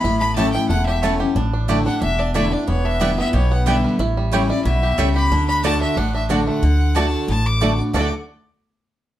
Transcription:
<<
  \new Staff \with { instrumentName = "Fiddle" } { \time 4/4 \key d \major \tempo 4 = 182 b''8 b''8 a''8 g''8 fis''8 e''8 cis''8. r16 | r4. fis''8 e''8 d''8 e''8 d''8 | cis''8 e''4 e''8 cis''8 fis''8 e''8. r16 | r4. d''8 e''4. b''8~ |
b''8 b''8 a''8 e''8 fis''8 e''8 d''8 fis''8~ | fis''4 a''4 a''8 d'''4 r8 | d'''8 r2. r8 | }
  \new Staff \with { instrumentName = "Mandolin" } { \time 4/4 \key d \major r4 <a e' cis'' a''>8 r4. <a e' cis'' a''>8 r8 | r4 <a e' d'' a''>8 r4. <a e' d'' a''>8 r8 | r4 <b e' d'' g''>8 r4. <b e' d'' g''>8 r8 | r4 <a e' cis'' g''>8 r4. <a e' cis'' g''>8 r8 |
r4 <a fis' d'' a''>8 r4. <a fis' d'' a''>8 r8 | r4 <a fis' d'' a''>8 r4. <a fis' d'' a''>8 r8 | <a fis' d'' a''>8 r2. r8 | }
  \new Staff \with { instrumentName = "Five-string banjo" } { \time 4/4 \key d \major e'8 a8 g'8 e'8 a8 g'8 a8 g'8 | d'8 d'8 g'8 d'8 d'8 d'8 a8 d'8 | b8 d'8 g'8 b8 g'8 b8 g'8 g8 | e'8 g8 g'8 e'8 g8 g'8 g8 g'8 |
d'8 d'8 d'8 d'8 d'8 d'8 d'8 a8 | r4 <a d'>8 r4. <a d'>8 r8 | <a d' fis' a'>8 r2. r8 | }
  \new Staff \with { instrumentName = "Steel-string acoustic guitar" } { \time 4/4 \key d \major << { r4 <e a cis' e'>8 <cis' e'>8 r4 <e a cis' e'>8 <cis' e'>8 | r4 <d a d' e'>8 <d' e'>8 r4 <d a d' e'>8 <d' e'>8 | r4 <d g b e'>8 <b e'>8 r4 <d g b e'>4 | r4 <e g cis' e'>8 <cis' e'>8 r2 |
r4 <d a d' fis'>4 r4 <d a d' fis'>4 | r4 <d a d' fis'>4 r4 <d a d' fis'>8 <d' fis'>8 | <d a d' fis'>8 r2. r8 | } \\ { a,2 e,2 | a,2 e,2 | e,2 b,2 | a,2 b,4 cis4 |
d2 a,2 | d2 a,2 | r1 | } >> }
  \new Staff \with { instrumentName = "Upright bass" } { \clef bass \time 4/4 \key d \major a,,2 e,,2 | a,,2 e,,2 | e,,2 b,,2 | a,,2 b,,4 cis,4 |
d,2 a,,2 | d,2 a,,2 | d,8 r2. r8 | }
>>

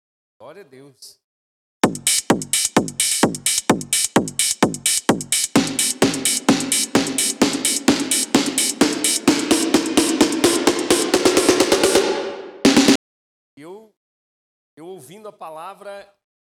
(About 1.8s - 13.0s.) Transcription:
\new DrumStaff \with { instrumentName = "Drums" } \drummode { \time 4/4 \tempo 4 = 129 <hh bd>16 hh16 hho16 hh16 <hh bd>16 hh16 hho16 hh16 <hh bd>16 hh16 hho16 hho16 <hh bd>16 hh16 hho16 hh16 | <hh bd>16 hh16 hho16 hh16 <hh bd>16 hh16 hho16 hh16 <hh bd>16 hh16 hho16 hh16 <hh bd>16 hh16 hho16 hh16 | <hh bd sn>16 hh16 hho16 hh16 <hh bd sn>16 hh16 hho16 hh16 <hh bd sn>16 hh16 hho16 hh16 <hh bd sn>16 hh16 hho16 hh16 | <hh bd sn>16 hh16 hho16 hh16 <hh bd sn>16 hh16 hho16 hh16 <hh bd sn>16 hh16 hho16 hh16 <hh bd sn>16 hh16 hho16 hh16 |
<hh bd sn>16 hh16 <hho sn>16 hh16 <hh bd sn>16 hh16 <hho sn>16 hh16 <hh bd sn>16 hh16 <hho sn>16 hh16 <hh bd sn>16 hh16 <hho sn>16 hh16 | <hh bd sn>16 <hh sn>16 <hho sn>16 sn16 <hh bd sn>16 <hh sn>16 <hho sn>16 sn16 r4 r16 sn16 sn16 sn16 | }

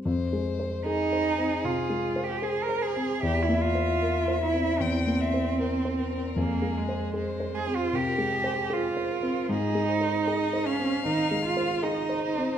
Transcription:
<<
  \new Staff \with { instrumentName = "Violin" } { \time 4/4 \key f \minor \tempo 4 = 77 c''4 aes'2 c''4 | e''2 g''8 e''8 c''8 bes'8 | aes'4 c''4 bes'8 aes'8 c''8 bes'8 | aes'8 c''8 ees''8 f''4. ees''8 c''8 | }
  \new Staff \with { instrumentName = "Cello" } { \time 4/4 \key f \minor r4 ees'4 f'8. g'16 aes'16 bes'16 aes'8 | g'16 e'16 f'4 e'8 c'2 | bes8 aes4 aes'16 f'16 g'4 f'4 | ees'4. des'8 ees'8 f'8 ees'4 | }
  \new Staff \with { instrumentName = "Grand piano" } { \time 4/4 \key f \minor \tuplet 3/2 { f,8 aes8 c''8 aes'8 c''8 c'8 c8 aes8 c''8 aes'8 c''8 c'8 } | \tuplet 3/2 { e,8 bes8 c''8 bes'8 c''8 c'8 e,8 bes8 c''8 bes'8 c''8 c'8 } | \tuplet 3/2 { f,8 aes8 c''8 aes'8 c''8 c'8 c8 aes8 c''8 aes'8 c''8 c'8 } | \tuplet 3/2 { aes,8 aes8 c''8 aes'8 c''8 c'8 ees8 aes8 c''8 aes'8 c''8 c'8 } | }
>>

